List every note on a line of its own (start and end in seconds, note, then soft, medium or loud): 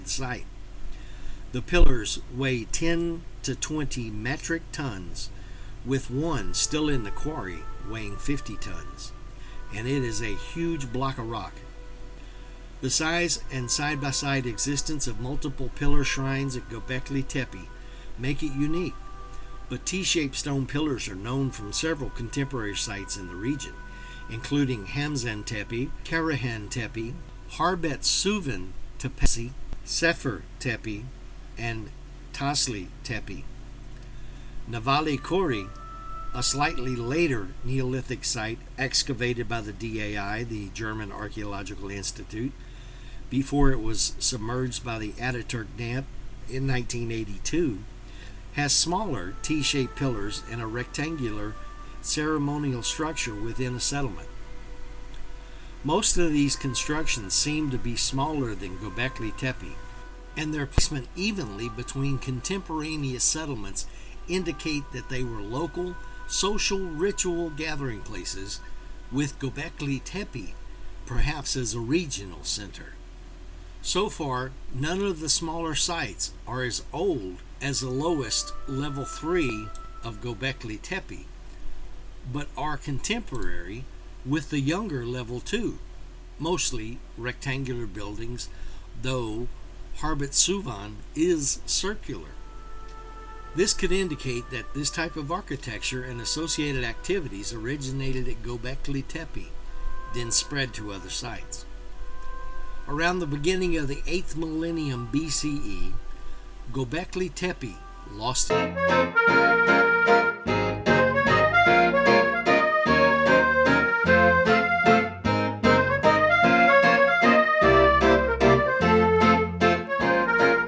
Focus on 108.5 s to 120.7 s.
108.50 109.04 F2 medium
108.50 108.60 F3 medium
108.50 108.60 C4 medium
108.50 108.61 D#4 medium
108.50 108.61 A4 medium
108.76 108.89 C#5 medium
108.87 108.99 F3 medium
108.87 108.99 C4 medium
108.87 108.99 D#4 medium
108.87 108.99 A4 medium
108.87 109.01 C5 medium
109.15 110.29 A#4 medium
109.27 110.23 A#1 medium
109.27 109.49 F3 medium
109.27 109.49 G#3 medium
109.27 109.49 C#4 medium
109.27 109.49 F4 medium
109.27 109.49 A#4 medium
109.67 109.78 F3 medium
109.67 109.78 G#3 medium
109.67 109.79 C#4 medium
109.67 109.79 F4 medium
109.67 109.79 A#4 medium
110.06 110.18 F3 medium
110.06 110.18 G#3 medium
110.06 110.18 C#4 medium
110.06 110.19 F4 medium
110.06 110.19 A#4 medium
110.46 110.78 G#1 medium
110.46 110.68 D#3 medium
110.46 110.68 F#3 medium
110.46 110.68 C4 medium
110.46 110.69 D#4 medium
110.46 110.69 G#4 medium
110.86 111.20 F#1 medium
110.86 110.98 D#3 medium
110.86 110.98 F#3 medium
110.86 110.98 C4 medium
110.86 110.98 D#4 medium
110.86 110.98 G#4 medium
110.86 111.11 C5 medium
111.14 111.27 C#5 medium
111.25 111.60 G#1 medium
111.25 111.38 D#3 medium
111.25 111.38 F#3 medium
111.25 111.38 C4 medium
111.25 111.38 D#4 medium
111.25 111.38 G#4 medium
111.25 111.51 D#5 medium
111.52 111.89 F5 loud
111.66 112.62 A#1 medium
111.66 111.88 F3 medium
111.66 111.88 G#3 medium
111.66 111.88 C#4 medium
111.66 111.88 F4 medium
111.66 111.88 A#4 medium
111.93 112.33 C#5 loud
112.06 112.17 F3 medium
112.06 112.18 G#3 medium
112.06 112.18 C#4 medium
112.06 112.18 F4 medium
112.06 112.18 A#4 medium
112.33 112.40 F5 medium
112.47 112.58 F3 medium
112.47 112.58 G#3 medium
112.47 112.58 C#4 medium
112.47 112.58 F4 medium
112.47 112.58 A#4 medium
112.47 112.84 D#5 medium
112.85 113.81 D#2 medium
112.85 113.07 D#3 medium
112.85 113.07 F#3 medium
112.85 113.07 C#4 medium
112.85 113.07 D#4 medium
112.85 113.08 A#4 medium
112.85 113.28 C#5 loud
113.25 113.37 D#3 medium
113.25 113.37 F#3 medium
113.25 113.37 C#4 medium
113.25 113.37 D#4 medium
113.25 113.37 A#4 medium
113.25 113.67 C5 medium
113.65 113.76 D#3 medium
113.65 113.77 F#3 medium
113.65 113.77 C#4 medium
113.65 113.77 D#4 medium
113.65 113.77 A#4 medium
113.65 114.03 A#4 medium
114.04 114.36 F2 medium
114.04 114.26 F3 medium
114.04 114.26 A3 medium
114.04 114.27 C4 medium
114.04 114.27 F4 medium
114.04 114.27 A4 medium
114.04 114.43 C5 medium
114.45 114.78 F2 medium
114.45 114.56 F3 medium
114.45 114.56 A3 medium
114.45 114.57 C4 medium
114.45 114.57 F4 medium
114.45 114.57 A4 medium
114.45 115.06 F5 medium
114.84 115.18 F#2 medium
114.84 114.96 F3 medium
114.84 114.96 A3 medium
114.84 114.96 C4 medium
114.84 114.96 F4 medium
114.84 114.96 A4 medium
115.24 115.56 G#2 medium
115.24 115.46 G#3 medium
115.24 115.46 C4 medium
115.24 115.46 D#4 medium
115.24 115.46 A#4 medium
115.63 115.97 F#1 medium
115.63 115.75 G#3 medium
115.63 115.75 C4 medium
115.63 115.76 D#4 medium
115.63 115.76 A#4 medium
115.63 115.90 C5 medium
115.89 115.96 C#5 medium
116.04 116.38 G#1 medium
116.04 116.15 G#3 medium
116.04 116.15 C4 medium
116.04 116.15 D#4 medium
116.04 116.15 A#4 medium
116.04 116.29 D#5 medium
116.29 116.69 F5 medium
116.42 117.38 A#1 medium
116.42 116.64 F3 medium
116.42 116.64 A#3 medium
116.42 116.64 C#4 medium
116.42 116.65 F4 medium
116.42 116.65 C5 medium
116.67 117.08 C#5 loud
116.83 116.94 F3 medium
116.83 116.94 A#3 medium
116.83 116.94 C#4 medium
116.83 116.94 F4 medium
116.83 116.94 C5 medium
117.07 117.23 F5 medium
117.23 117.34 F3 medium
117.23 117.34 A#3 medium
117.23 117.34 C#4 medium
117.23 117.34 F4 medium
117.23 117.34 C5 medium
117.23 117.63 D#5 medium
117.61 118.57 C2 medium
117.61 117.83 C3 medium
117.61 117.83 G3 medium
117.61 117.84 A#3 medium
117.61 117.84 E4 medium
117.61 117.84 G4 medium
117.61 117.99 D5 medium
118.01 118.13 C3 medium
118.01 118.13 G3 medium
118.01 118.13 A#3 medium
118.01 118.13 E4 medium
118.01 118.13 G4 medium
118.01 118.27 C5 medium
118.27 118.34 A#4 medium
118.40 118.52 C3 medium
118.40 118.52 G3 medium
118.40 118.52 A#3 medium
118.40 118.52 E4 medium
118.40 118.52 G4 medium
118.40 118.67 D5 medium
118.66 118.80 C5 medium
118.80 119.75 F2 medium
118.80 119.02 F3 medium
118.80 119.02 A3 medium
118.80 119.02 C4 medium
118.80 119.02 F4 medium
118.80 119.03 A4 medium
118.80 119.42 A4 medium
119.20 119.31 F3 medium
119.20 119.32 A3 medium
119.20 119.32 C4 medium
119.20 119.32 F4 medium
119.20 119.32 A4 medium
119.60 119.71 F3 medium
119.60 119.71 A3 medium
119.60 119.72 C4 medium
119.60 119.72 F4 medium
119.60 119.72 A4 medium
119.88 120.01 C#5 medium
119.99 120.68 A#1 medium
119.99 120.21 F3 medium
119.99 120.21 G#3 medium
119.99 120.21 C#4 medium
119.99 120.21 F4 soft
119.99 120.21 A#4 medium
119.99 120.24 C5 medium
120.26 120.62 A#4 medium
120.38 120.50 F3 medium
120.38 120.50 G#3 medium
120.38 120.50 C#4 medium
120.38 120.50 F4 medium
120.38 120.51 A#4 medium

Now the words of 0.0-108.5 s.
the site. The pillars weigh 10 to 20 metric tons, with one still in the quarry weighing 50 tons, and it is a huge block of rock the size and side by side existence of multiple pillar shrines at Göbekli Tepe make it unique, but T shaped stone pillars are known from several contemporary sites in the region, including Hamzan Tepe, Karahan Tepe, Harbet Suvin Tepesi, Sefer Tepe, and Tasli Tepe. Nevali Cori, a slightly later Neolithic site excavated by the DAI, the German Archaeological Institute, before it was submerged by the Ataturk Dam in 1982, has smaller T shaped pillars and a rectangular ceremonial structure within a settlement. Most of these constructions seem to be smaller than Göbekli Tepe, and their placement evenly between contemporaneous settlements indicate that they were local, social ritual gathering places, with Göbekli Tepe perhaps as a regional center. So far, none of the smaller sites are as old as the lowest level 3 of Göbekli Tepe, but are contemporary with the younger level 2, mostly rectangular buildings, though Harbet Suvan is circular. This could indicate that this type of architecture and associated activities originated at Göbekli Tepe, then spread to other sites. Around the beginning of the 8th millennium BCE, Gobekli Tepe lost